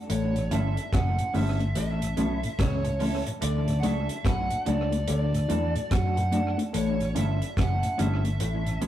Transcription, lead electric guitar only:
0.11 C#5
0.53 E5
0.94 F#5
1.36 E5
1.78 E5
2.60 C#5
3.44 D5
3.80 F#5
3.86 E5
4.27 F#5
4.69 D5
5.11 D5
5.93 F#5
6.76 C#5
7.18 E5
7.60 F#5
8.02 E5

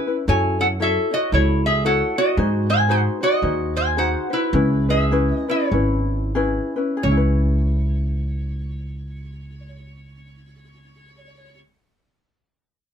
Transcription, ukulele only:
0.07 C#4 E4 B4
0.28 E4 F#4 A4 C#5
0.59 E4 F#4 C#5
0.80 E4 F#4 A4 C#5
1.11 E4 F#4 C#5
1.32 E4 F#4 A4 C#5
1.85 E4 F#4 A4 C#5
2.17 E4 F#4 C#5
2.37 D#4 F#4 G#4 C5
2.69 D#4 F#4 C5
2.89 D#4 F#4 G#4 C5
3.21 D#4 F#4 C5
3.42 D#4 F#4 G#4 C5
3.97 D#4 F#4 G#4 C5
4.30 D#4 F#4 C5
4.54 C#4 E4 G#4 B4
4.89 C#4 E4 B4
5.11 C#4 E4 G#4 B4
5.48 C#4 E4 B4
5.72 C#4 E4 G#4 B4
6.35 C#4 E4 G#4 B4
6.76 C#4 E4 B4
6.97 G#4
7.05 C#4
7.11 E4
7.17 B4

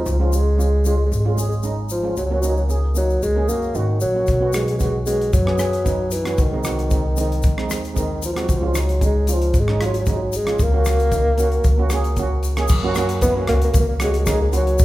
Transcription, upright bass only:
0.06 C#2
1.12 G#1
2.17 C#2
3.23 C#2
3.49 F#1
3.75 G#1
4.02 A#1
4.28 B1
5.33 F#2
6.38 C2
7.44 D#2
8.48 C#2
9.54 G#1
10.59 C#2
11.64 C#2
12.70 F#2
13.49 C#2
13.74 C#2
14.80 F#2

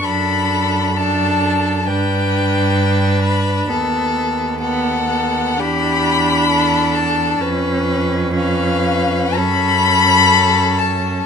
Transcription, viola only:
0.04 D4
0.97 D4
1.88 D4
3.69 B3
4.61 B3
5.09 B3
5.58 D4
7.40 C#4
8.34 C#4
9.35 C#4

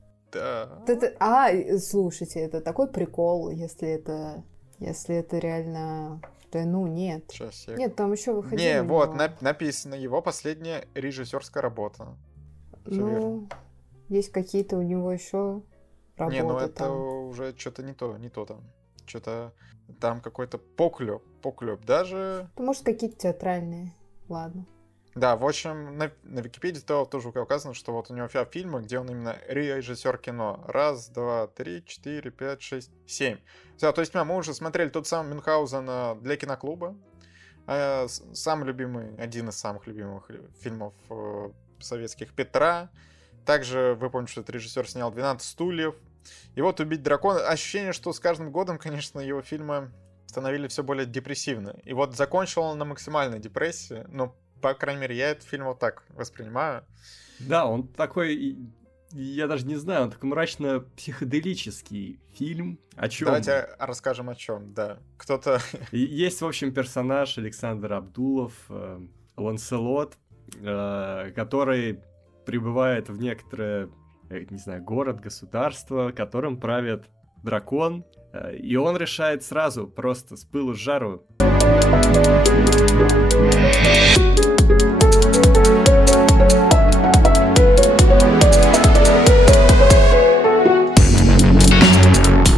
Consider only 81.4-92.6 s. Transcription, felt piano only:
81.60 D5
81.93 E5
82.14 D5
82.46 G#4
82.67 G#4
82.99 G#4
83.31 B4
83.63 C#5
83.84 D5
84.16 F#4
84.37 G#4
84.70 G#4
85.01 A4
85.33 B4
85.55 A4
85.86 C#5
86.07 C#5
86.40 C#5
86.71 E5
87.04 F#5
87.25 E5
87.56 B4
87.77 C#5
88.10 C#5
88.41 D5
88.74 E5
88.95 D5
89.27 B4
89.48 C#5
89.80 C#5
90.12 B4
90.44 A4
90.65 F#4

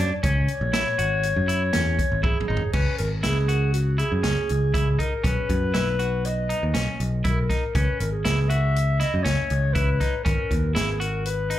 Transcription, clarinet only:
0.00 D5
0.24 C#5
2.23 G#4
2.73 B4
2.98 A#4
3.24 G#4
3.73 F#4
3.99 G#4
5.00 A#4
5.26 B4
6.25 D#5
7.26 A#4
7.75 B4
7.99 A#4
8.12 G#4
8.48 E5
9.00 D#5
9.23 C#5
9.73 B4
10.23 A#4
10.74 G#4
10.99 A#4
11.25 B4

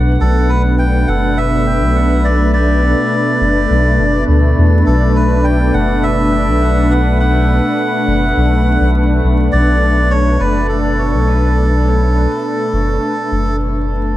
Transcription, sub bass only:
Already playing: B1
0.21 B1
1.08 F#1
1.81 B1
3.41 F#1
3.70 B1
3.99 F#1
4.28 D2
4.58 E2
4.87 B1
5.74 F#1
6.47 B1
8.07 F#1
8.37 B1
8.80 B1
9.24 B1
9.53 B1
10.40 F#1
11.13 B1
12.73 F#1
13.32 F#1

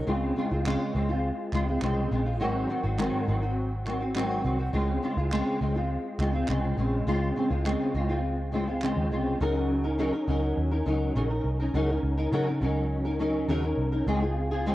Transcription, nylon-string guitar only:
0.07 C#3 G#3 C4 F4
0.36 C#3 G#3 C4 F4
0.51 G#3 C4 F4
0.65 C#3 G#3 C4 F4
0.94 C#3 G#3 C4 F4
1.09 G#3 C4 F4
1.53 C#3 G#3 C4 F4
1.68 G#3 C4 F4
1.82 C#3 G#3 C4 F4
2.11 C#3 G#3 C4 F4
2.25 G#3 C4 F4
2.40 G#2 D#3 F#3 C4 F#4
2.69 D#3 F#3 C4 F#4
2.83 F#3 C4 F#4
2.98 G#2 D#3 F#3 C4 F#4
3.27 D#3 F#3 C4 F#4
3.42 F#3 C4 F#4
3.86 D#3 F#3 C4 F#4
4.00 F#3 C4 F#4
4.15 G#2 D#3 F#3 C4 F#4
4.44 D#3 F#3 C4 F#4
4.59 F#3 C4 F#4
4.73 C#3 G#3 C4 F4
5.02 C#3 G#3 C4 F4
5.17 G#3 C4 F4
5.32 C#3 G#3 C4 F4
5.61 C#3 G#3 C4 F4
5.75 G#3 C4 F4
6.19 C#3 G#3 C4 F4
6.34 G#3 C4 F4
6.49 C#3 G#3 C4 F4
6.77 C#3 G#3 C4 F4
7.07 C#3 G#3 C4 F4
7.36 C#3 G#3 C4 F4
7.50 G#3 C4 F4
7.65 C#3 G#3 C4 F4
7.94 C#3 G#3 C4 F4
8.09 G#3 C4 F4
8.52 C#3 G#3 C4 F4
8.67 G#3 C4 F4
8.82 C#3 G#3 C4 F4
9.11 C#3 G#3 C4 F4
9.40 C#3 F#3 C#4 D#4 A#4
9.84 C#4 D#4 A#4
9.98 C#3 F#3 C#4 D#4 A#4
10.13 C#4 D#4 A#4
10.28 F#3 C#4 D#4 A#4
10.71 C#4 D#4 A#4
10.86 F#3 C#4 D#4 A#4
11.16 C#3 F#3 C#4 D#4 A#4
11.29 C#4 D#4 A#4
11.59 C#4 D#4 A#4
11.74 C#3 F#3 C#4 D#4 A#4
11.89 C#4 D#4 A#4
12.17 C#4 D#4 A#4
12.32 C#3 F#3 C#4 D#4 A#4
12.47 C#4 D#4 A#4
12.61 F#3 C#4 D#4 A#4
13.05 C#4 D#4 A#4
13.19 F#3 C#4 D#4 A#4
13.48 C#3 F#3 C#4 D#4 A#4
13.63 C#4 D#4 A#4
13.92 C#4 D#4 A#4
14.07 C#3 G#3 C4 F4 G#4
14.21 C4 F4 G#4
14.51 C4 F4 G#4
14.66 C#3 G#3 C4 F4 G#4

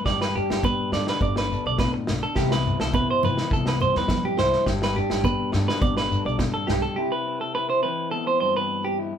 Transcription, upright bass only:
0.05 G1
0.50 G1
0.92 G2
1.21 G1
1.66 B1
2.08 B1
2.36 C2
2.80 C2
3.23 C3
3.51 C2
3.96 E2
4.38 C2
4.66 G1
5.11 G1
5.54 G2
5.81 G1
6.25 B1
6.69 B1

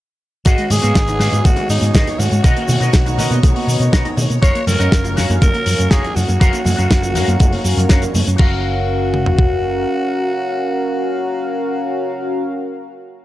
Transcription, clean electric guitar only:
0.45 F#4 G#4 B4 D#5
0.82 F#4 G#4 B4 F5
1.07 muted clean electric guitar stroke
1.19 F#4 G#4 B4 F5
1.57 muted clean electric guitar stroke
1.81 muted clean electric guitar stroke
1.93 F#4 G#4 B4 D#5
2.19 muted clean electric guitar stroke
2.43 F#4 A#4 B4 D#5
2.81 F#4 A#4 B4 D#5
3.06 muted clean electric guitar stroke
3.18 F#4 A#4 B4 D#5
3.56 muted clean electric guitar stroke
3.80 muted clean electric guitar stroke
3.92 F#4 A#4 B4 D#5
4.17 muted clean electric guitar stroke
4.41 F#4 A#4 C#5 F5
4.79 F#4 A#4 C#5 D#5
5.04 muted clean electric guitar stroke
5.16 F#4 A#4 C#5 F5
5.54 muted clean electric guitar stroke
5.79 muted clean electric guitar stroke
5.90 F#4 A#4 C#5 F5
6.17 muted clean electric guitar stroke
6.40 F#4 A#4 C#5 F5
6.77 F#4 A#4 C#5 F5
7.02 muted clean electric guitar stroke
7.14 F#4 A#4 C#5 F5
7.52 muted clean electric guitar stroke
7.76 muted clean electric guitar stroke
7.89 F#4 A#4 C#5 F5
8.13 muted clean electric guitar stroke
8.36 F#4 A#4
8.41 F5

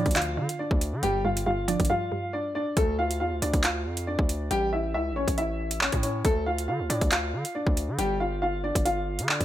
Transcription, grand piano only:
Already playing: D4 D5
0.16 F4 F5
0.59 D4 D5
1.03 G3 G4
1.25 F4 F5
1.46 F4 F5
1.68 D4 D5
1.90 F4 F5
2.33 D4 D5
2.55 D4 D5
2.77 A3 A4
2.99 F4 F5
3.20 F4 F5
3.42 D4 D5
3.64 F4 F5
4.07 D4 D5
4.51 G3 G4
4.73 E4 E5
4.94 E4 E5
5.16 C#4 C#5
5.38 E4 E5
5.81 C#4 C#5
6.03 C#4 C#5
6.25 A3 A4
6.46 F4 F5
6.68 F4 F5
6.90 D4 D5
7.12 F4 F5
7.55 D4 D5
7.98 G3 G4
8.20 F4 F5
8.42 F4 F5
8.64 D4 D5
8.85 F4 F5
9.29 D4 D5

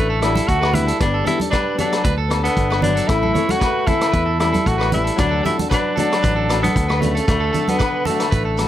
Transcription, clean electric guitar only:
0.10 A4
0.35 A4
0.61 B4
0.87 A4
1.14 A4
1.25 A4
1.51 B4
1.78 A4
2.04 B4
2.18 A4
2.44 A4
2.71 B4
2.96 A4
3.23 A4
3.34 C#5
3.60 B4
3.86 A4
4.12 B4
4.26 A4
4.53 A4
4.78 B4
5.04 A4
5.31 A4
5.43 A4
5.70 B4
5.96 A4
6.22 B4
6.36 A4
6.62 A4
6.88 B4
7.15 A4
7.40 A4
7.53 A4
7.79 B4
8.06 A4
8.31 B4
8.45 A4

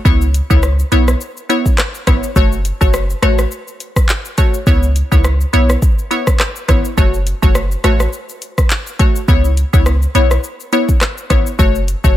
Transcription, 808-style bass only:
0.05 C#2
0.51 C#2
0.92 B1
2.07 G#1
2.36 F#1
2.81 F#1
3.23 A1
4.67 C#2
5.12 C#2
5.53 B1
6.69 G#1
6.98 F#1
7.43 F#1
7.84 A1
9.28 C#2
9.74 C#2
10.15 B1
11.30 G#1
11.59 F#1
12.04 F#1

